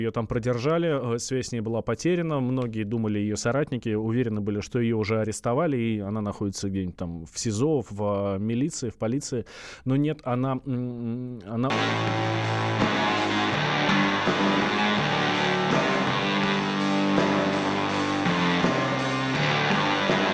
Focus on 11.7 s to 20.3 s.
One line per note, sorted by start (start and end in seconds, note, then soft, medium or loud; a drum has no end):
11.70 12.76 A1 loud
11.70 12.79 A2 loud
11.70 open hi-hat medium
12.07 kick loud
12.07 open hi-hat medium
12.44 open hi-hat medium
12.79 13.49 G#1 loud
12.79 13.51 G#2 loud
12.79 snare loud
12.79 open hi-hat medium
13.17 open hi-hat medium
13.52 13.87 D1 loud
13.52 13.89 D2 loud
13.52 kick loud
13.52 crash medium
13.89 14.58 G1 loud
13.89 14.61 G2 loud
13.89 kick loud
13.89 open hi-hat medium
14.26 snare loud
14.26 open hi-hat medium
14.61 14.96 G#1 loud
14.61 14.97 G#2 loud
14.61 kick loud
14.61 open hi-hat medium
14.98 15.67 D1 loud
14.98 15.70 D2 loud
14.98 kick loud
14.98 open hi-hat medium
15.34 open hi-hat medium
15.70 16.05 C2 loud
15.70 16.06 C3 loud
15.70 snare loud
15.70 open hi-hat medium
16.07 18.22 G1 loud
16.07 18.24 G2 loud
16.07 kick loud
16.07 open hi-hat medium
16.43 kick loud
16.43 open hi-hat medium
16.80 open hi-hat medium
17.16 snare loud
17.16 open hi-hat medium
17.53 open hi-hat medium
17.89 open hi-hat medium
18.25 18.59 F1 loud
18.25 18.61 F2 loud
18.25 kick loud
18.25 open hi-hat medium
18.61 19.30 C2 loud
18.61 19.34 C3 loud
18.61 snare loud
18.61 open hi-hat medium
18.99 open hi-hat medium
19.34 19.69 D1 loud
19.34 19.70 D2 loud
19.34 kick loud
19.34 crash loud
19.71 20.33 G1 loud
19.71 20.33 G2 loud
19.71 kick loud
19.71 open hi-hat medium
20.08 snare loud
20.08 open hi-hat medium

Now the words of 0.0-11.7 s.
ее там продержали, связь с ней была потеряна. Многие думали, ее соратники уверены были, что ее уже арестовали, и она она находится где-нибудь там в СИЗО, в а, милиции, в полиции. Но нет, она, она